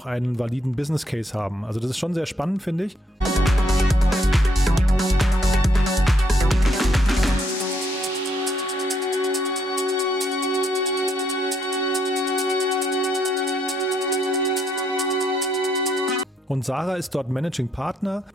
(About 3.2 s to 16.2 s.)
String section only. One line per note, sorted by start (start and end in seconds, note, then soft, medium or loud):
3.20 7.37 C#4 medium
3.20 7.38 F#4 medium
3.20 7.38 F#5 medium
3.20 4.54 C#6 medium
4.52 7.40 A5 medium
7.38 16.23 C#4 medium
7.47 16.23 F#4 medium
8.16 14.15 C#6 medium
8.38 16.23 F#5 medium
14.02 16.23 B5 medium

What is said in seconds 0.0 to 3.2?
einen validen Business Case haben. Also das ist schon sehr spannend, finde ich.